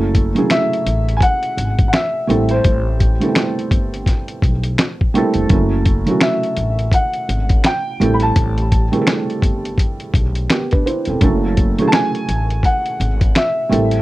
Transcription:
Already playing: F#1 F#3 A3 C#4 E4 A4
0.15 kick, closed hi-hat
0.35 F#3 A3 C#4 E4 G#4, closed hi-hat
0.50 E5, finger snap, snare, closed hi-hat
0.73 closed hi-hat
0.86 A1, closed hi-hat
1.09 closed hi-hat
1.17 G#5, kick
1.22 F#5, closed hi-hat
1.43 closed hi-hat
1.57 G#1, closed hi-hat
1.79 kick, closed hi-hat
1.88 F#5
1.93 E5, finger snap, snare, closed hi-hat
2.27 A1 G3 A3 C4 E4 A4, closed hi-hat
2.49 C5, closed hi-hat
2.64 A1, kick, closed hi-hat
3.00 kick, closed hi-hat
3.20 G3 A3 B3 E4 A4, closed hi-hat
3.28 C4
3.35 finger snap, snare, closed hi-hat
3.59 closed hi-hat
3.71 G1, kick, closed hi-hat
3.94 closed hi-hat
4.06 kick, snare, closed hi-hat
4.28 closed hi-hat
4.42 B1, kick, closed hi-hat
4.64 closed hi-hat
4.78 finger snap, snare, closed hi-hat
5.01 kick
5.14 G3 A3 C4 E4 A4, closed hi-hat
5.34 E1, closed hi-hat
5.50 F#1 F#3 A3 C#4 E4 A4, kick, closed hi-hat
5.86 kick, closed hi-hat
6.06 F#3 A3 C#4 E4 F#4, closed hi-hat
6.21 E5, finger snap, snare, closed hi-hat
6.44 closed hi-hat
6.57 A1, closed hi-hat
6.79 closed hi-hat
6.92 F#5, kick, closed hi-hat
7.14 closed hi-hat
7.29 G#1, closed hi-hat
7.49 kick, closed hi-hat
7.64 G5, finger snap, snare, closed hi-hat
8.00 A1 G3 A3 C4 E4 A4, closed hi-hat
8.14 B5
8.20 A5, closed hi-hat
8.36 A1, kick, closed hi-hat
8.58 closed hi-hat
8.72 kick, closed hi-hat
8.92 G3 A3 C4 E4 G#4, closed hi-hat
9.01 A4
9.07 finger snap, snare, closed hi-hat
9.30 closed hi-hat
9.42 G1, kick, closed hi-hat
9.65 closed hi-hat
9.78 kick, closed hi-hat
10.00 closed hi-hat
10.14 B1, kick, closed hi-hat
10.35 closed hi-hat
10.50 B3 G4, finger snap, snare, closed hi-hat
10.71 D4 B4, kick, closed hi-hat
10.86 E4 C5, closed hi-hat
11.05 E1 A4, closed hi-hat
11.09 C4
11.21 F#1 F#3 A3 C#4 E4 A4, kick, closed hi-hat
11.57 kick, closed hi-hat
11.78 F#3 A3 C#4 E4 G#4, closed hi-hat
11.88 A5
11.92 G#5, finger snap, snare, closed hi-hat
12.15 closed hi-hat
12.29 A1, closed hi-hat
12.50 closed hi-hat
12.63 F#5, kick, closed hi-hat
12.86 closed hi-hat
13.00 G#1, closed hi-hat
13.21 kick, closed hi-hat
13.35 E5, finger snap, snare, closed hi-hat
13.69 A1 G3 A3 C4 E4 A4, closed hi-hat
13.91 closed hi-hat

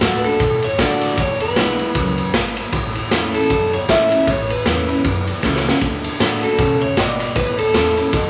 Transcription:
0.01 A2 D3 A3 D4 F#4, snare, ride
0.17 B4
0.24 D4 F#4 A4, ride
0.40 A2 B2, kick, ride
0.62 C#5, ride
0.79 D3 A3 D4 F#4 D5, kick, snare, ride
1.01 snare, ride
1.17 E1 E2 C#5, kick, ride
1.40 B4, ride
1.56 B1 D3 G#3 B3 E4, snare, ride
1.79 B3 E4, ride
1.95 C#2 F#2, kick, ride
2.18 ride
2.34 G#1 G#2, kick, snare, ride
2.57 ride
2.73 A1 A2, kick, ride
2.95 ride
3.11 E2 E3 A3 C#4 E4, snare, ride
3.34 C#4 E4 A4, ride
3.50 E2 F#2, kick, ride
3.73 C#5, ride
3.89 A2 E3 A3 C#4 E4 E5, kick, snare, ride
4.11 C#4 E4, ride
4.27 A1 A2 C#5, kick, ride
4.50 B4, ride
4.66 E2 E3 A3 C#4 E4, snare, ride
4.88 C#4 E4, ride
5.05 E2 F#2, kick, ride
5.27 ride
5.42 C#2 E3 A3 C#4 E4, kick, snare
5.56 snare
5.66 C#4 E4, snare
5.81 D2 D3, kick, ride
6.04 ride
6.20 A2 D3 A3 D4 F#4, snare, ride
6.43 D4 F#4 A4, ride
6.59 B2 C#3, kick, ride
6.81 C#5, ride
6.97 G#1 B2 D5, kick, snare, ride
7.20 snare, ride
7.36 A1 A2 B4, kick, ride
7.58 A4, ride
7.74 E2 E3 A3 C#4 E4, snare, ride
7.97 C#4 E4, ride
8.13 F#2 B2, kick, ride

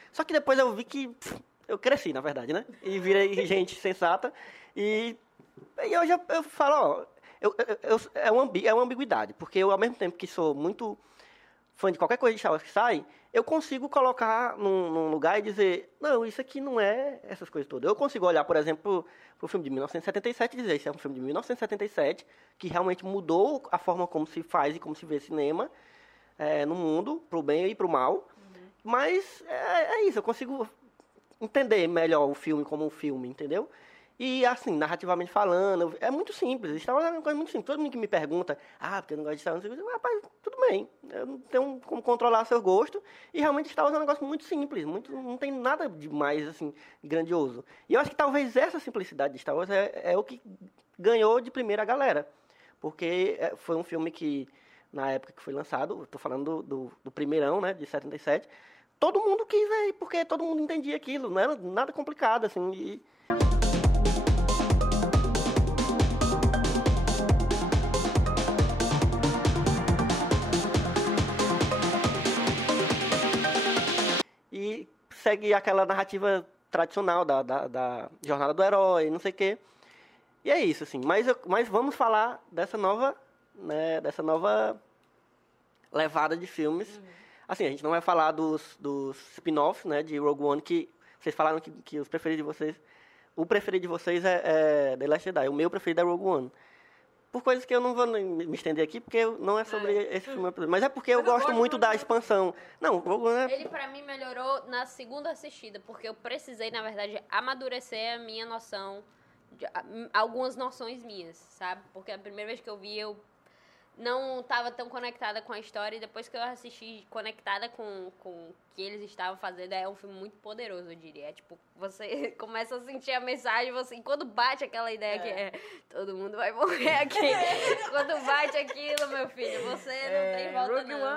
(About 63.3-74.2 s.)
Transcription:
Already playing: swell
63.40 F3 G#3 C4 F4 G4 G#4 C5 C6, kick, snare, closed hi-hat, riser
63.51 G#3 F4 F5, closed hi-hat
63.62 F1 G#3 F4 F5, cross-stick, open hi-hat
63.73 F1 F3, snare, closed hi-hat
63.84 G#3 F4 F5, kick, closed hi-hat
63.94 G#3 F4 F5, closed hi-hat
64.05 F1 F3 F4 G#4 G#5, snare, open hi-hat
64.16 G#3 F4 F5, closed hi-hat
64.27 G#3 F4 F5, kick, cross-stick, snare, closed hi-hat
64.38 F3 F4 F5, closed hi-hat
64.48 F1 G#3 G#4 C5 C6, open hi-hat
64.59 G#3 F4 F5, snare, closed hi-hat
64.70 F3 F4 F5, kick, closed hi-hat
64.81 G#3 C5 D#5 D#6, closed hi-hat
64.92 F1 G#3 F4 F5, open hi-hat
65.02 F3 F4 F5, cross-stick, closed hi-hat
65.13 A#3 D#4 C5 D#5 D#6, kick, snare, closed hi-hat
65.24 A#3 G4 G5, closed hi-hat
65.35 C2 D#3 G4 G5, cross-stick, open hi-hat
65.46 C2 A#3, snare, closed hi-hat
65.56 A#3 G4 G5, kick, closed hi-hat
65.67 D#3 G4 G5, closed hi-hat
65.78 C2 A#3 D#4 C5 C6, snare, open hi-hat
65.89 A#3 G4 G5, closed hi-hat
65.99 D#3 G4 G5, kick, snare, closed hi-hat
66.10 A#3 G4 G5, closed hi-hat
66.21 C2 A#3 C5 D#5 D#6, kick, cross-stick, open hi-hat
66.32 D#3 G4 G5, closed hi-hat
66.43 A#3 G4 G5, kick, closed hi-hat
66.53 A#3 D#5 G5 G6, closed hi-hat
66.64 C2 D#3 G4 G5, snare, open hi-hat
66.75 A#3 G4 G5, closed hi-hat
66.86 G#3 F4 G#4 C5 C6, kick, snare, closed hi-hat
66.97 F3 F4 F5, closed hi-hat
67.07 F1 G#3 F4 F5, cross-stick, open hi-hat
67.18 F1 G#3, closed hi-hat
67.29 F3 F4 F5, kick, closed hi-hat
67.40 G#3 F4 F5, closed hi-hat
67.51 F1 G#3 F4 G#4 G#5, snare, open hi-hat
67.61 F3 F4 F5, closed hi-hat
67.72 G#3 F4 F5, kick, cross-stick, snare, closed hi-hat
67.83 G#3 F4 F5, closed hi-hat
67.94 F1 F3 G#4 C5 C6, open hi-hat
68.05 G#3 F4 F5, snare, closed hi-hat
68.15 G#3 F4 F5, kick, closed hi-hat
68.26 F3 C5 D#5 D#6, closed hi-hat
68.37 F1 G#3 F4 F5, snare, open hi-hat
68.48 G#3 F4 F5, cross-stick, closed hi-hat
68.58 D3 F3 A#3 D4 A#4 D5 D6, kick, snare, closed hi-hat
68.69 A#3 F4 F5, closed hi-hat
68.80 A#1 A#3 F4 F5, cross-stick, open hi-hat
68.91 A#1 D3, snare, closed hi-hat
69.02 A#3 F4 F5, kick, closed hi-hat
69.12 A#3 F4 F5, closed hi-hat
69.23 A#1 D3 D4 A#4 A#5, snare, open hi-hat
69.34 A#3 F4 F5, closed hi-hat
69.45 A#3 F4 F5, kick, snare, closed hi-hat
69.56 D3 F4 F5, closed hi-hat
69.66 A#1 D3 A#3 G4 G5, kick, cross-stick, open hi-hat
69.77 F3 F4 F5, closed hi-hat
69.88 F3 F4 F5, kick, closed hi-hat
69.99 F3 A#3 G4 G5, closed hi-hat
70.10 A#1 F3 F4 F5, snare, open hi-hat
70.20 D4 F4 F5, closed hi-hat
70.31 G#3 C4 F4 G4 G#4 C5 C6, kick, snare, closed hi-hat
70.42 G#3 F4 F5, closed hi-hat
70.53 F1 F3 F4 F5, snare, open hi-hat
70.64 F1 G#3, closed hi-hat
70.74 G#3 F4 F5, kick, snare, closed hi-hat
70.85 F3 F4 F5, closed hi-hat
70.96 F1 G#3 F4 G#4 G#5, snare, open hi-hat
71.07 G#3 F4 F5, closed hi-hat
71.17 F3 F4 F5, kick, snare, closed hi-hat
71.28 G#3 F4 F5, closed hi-hat
71.39 F1 G#3 G#4 C5 C6, snare, open hi-hat
71.50 F3 F4 F5, closed hi-hat
71.61 G#3 F4 F5, kick, snare, closed hi-hat
71.71 G#3 C5 D#5 D#6, closed hi-hat
71.82 F1 F3 F4 F5, snare, open hi-hat
71.93 G#3 F4 F5, closed hi-hat
72.04 A#3 D#4 G4 C5 D#5 D#6, kick, snare, closed hi-hat
72.15 D#3 G4 G5, closed hi-hat
72.25 C2 A#3 G4 G5, snare, open hi-hat
72.36 C2 A#3, closed hi-hat
72.47 D#3 G4 G5, kick, snare, closed hi-hat
72.58 A#3 G4 G5, closed hi-hat
72.69 C2 A#3 D#4 C5 C6, snare, open hi-hat
72.79 D#3 G4 G5, closed hi-hat
72.90 A#3 G4 G5, kick, snare, closed hi-hat
73.01 A#3 G4 G5, closed hi-hat
73.12 C2 D#3 C5 D#5 D#6, kick, snare, open hi-hat
73.23 A#3 G4 G5
73.33 A#3 G4, kick, snare, closed hi-hat
73.44 D#3 D#5 G5 G6, closed hi-hat
73.55 C2 A#3 G4 G5, snare, open hi-hat
73.66 A#3 G4 G5, closed hi-hat
73.76 F3 G#3 F4 G#4 F5 F6, kick, snare, closed hi-hat
73.87 G#3 F4 F5, snare, closed hi-hat
73.98 F1 G#3 F4 F5, snare, open hi-hat
74.09 F1 F3, snare, closed hi-hat

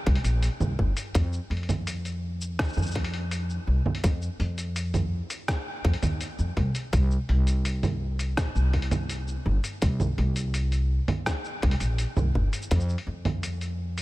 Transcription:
0.06 C2, kick, open hi-hat
0.15 open hi-hat
0.24 A#1, open hi-hat, shaker
0.43 open hi-hat, shaker
0.60 C2, low conga, shaker
0.79 G1, kick
0.97 open hi-hat, shaker
1.15 F2, kick, open hi-hat, shaker
1.33 shaker
1.50 F2, open hi-hat
1.57 open hi-hat
1.63 open hi-hat
1.69 open hi-hat, low conga, shaker
1.87 open hi-hat, shaker
2.05 open hi-hat, shaker
2.41 shaker
2.59 D#2, kick, cross-stick, open hi-hat, shaker
2.64 shaker
2.68 shaker
2.73 F2, shaker
2.77 low conga, shaker
2.82 shaker
2.86 shaker
2.91 shaker
2.95 kick, open hi-hat
3.04 open hi-hat
3.14 open hi-hat
3.31 open hi-hat, shaker
3.50 shaker
3.67 C2
3.86 low conga
3.95 open hi-hat
4.04 F2, kick, open hi-hat, shaker
4.22 shaker
4.40 F2, open hi-hat
4.58 open hi-hat, shaker
4.76 open hi-hat, shaker
4.94 open hi-hat, low conga, shaker
5.30 open hi-hat, shaker
5.48 kick, cross-stick, open hi-hat, shaker
5.84 F2, kick, open hi-hat
5.93 open hi-hat
6.02 D#2, open hi-hat, low conga, shaker
6.21 open hi-hat, shaker
6.39 F2, shaker
6.57 C2, kick, open hi-hat
6.75 open hi-hat, shaker
6.93 C2, kick, open hi-hat, shaker
7.11 shaker
7.29 C2, open hi-hat
7.47 open hi-hat, shaker
7.65 open hi-hat, shaker
7.83 open hi-hat, low conga, shaker
8.19 open hi-hat, shaker
8.37 A#1, kick, cross-stick, open hi-hat, shaker
8.55 C2, shaker
8.73 kick, open hi-hat
8.82 open hi-hat
8.91 open hi-hat, low conga, shaker
9.09 open hi-hat, shaker
9.28 shaker
9.46 G1
9.64 open hi-hat, shaker
9.82 C2, kick, open hi-hat, shaker
10.00 low conga, shaker
10.18 C2, open hi-hat
10.36 open hi-hat, shaker
10.54 open hi-hat, shaker
10.72 open hi-hat, shaker
11.08 open hi-hat, low conga
11.26 kick, cross-stick, open hi-hat, shaker
11.44 shaker
11.62 C2, kick, open hi-hat
11.71 open hi-hat
11.80 A#1, open hi-hat, shaker
11.98 open hi-hat, shaker
12.17 C2, low conga, shaker
12.35 G1, kick
12.53 open hi-hat, shaker
12.62 shaker
12.71 F2, kick, open hi-hat, shaker
12.80 shaker
12.89 shaker
12.98 open hi-hat
13.07 F2
13.25 open hi-hat, low conga
13.43 open hi-hat, shaker
13.61 open hi-hat, shaker
13.98 open hi-hat, shaker

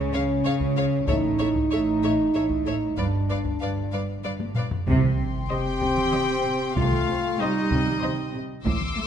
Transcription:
Already playing: C#2 C#3 C#4
0.13 C#3 G#4 C#5 F5
0.45 C#2 C#3 G#4 C#5 F5
0.60 taiko
0.76 C#3 G#4 C#5 F5
1.07 A1 A2 D#4 A4 C#5 E5, taiko
1.39 A3 A4 C#5 E5
1.55 taiko
1.71 A1 A2 A4 C#5 E5
2.03 A2 A4 C#5 E5
2.34 A1 A2 A4 C#5 E5
2.50 taiko
2.66 A2 A4 C#5 E5
2.97 G1 G2 D4 B4 D5 F5, taiko
3.29 G3 B4 D5 F5
3.45 taiko
3.61 G1 G2 B4 D5 F5
3.92 G2 B4 D5 F5
4.24 G1 G2 B4 D5 F5
4.40 taiko high
4.55 G2 B4 D5 F5, taiko low-mid
4.71 taiko low
4.87 C2 C3 G5 C6, taiko, sub drop
5.03 taiko mid
5.19 C4
5.50 C3 C4 G4 C5 D#5 G5
5.81 C3, taiko
5.97 taiko mid
6.13 C3 C5 D#5, taiko mid
6.46 C3
6.76 C2 C3 A3 F4 F5, taiko
6.92 taiko mid
6.98 C#6
7.09 C4
7.40 C3 G3 D#4 C5 D#5
7.71 C3, taiko
7.87 taiko mid
8.03 C3 C5 D#5, taiko mid
8.34 C3
8.66 A1 A2 C6 D6 E6, taiko
8.81 taiko mid
8.99 A3

